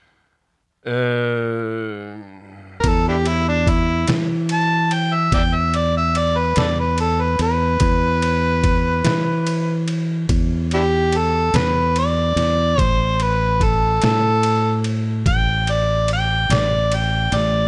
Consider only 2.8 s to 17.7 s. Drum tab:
RD |xxxxxxxxxxxx|xxxxxxxxxxxx|xxxxxxxxxxxx|
SD |---o-----o--|---o-----o-o|---o-----o-o|
BD |o-o---o-----|o-o---o-----|o-o---o-----|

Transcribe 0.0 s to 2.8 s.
Øh,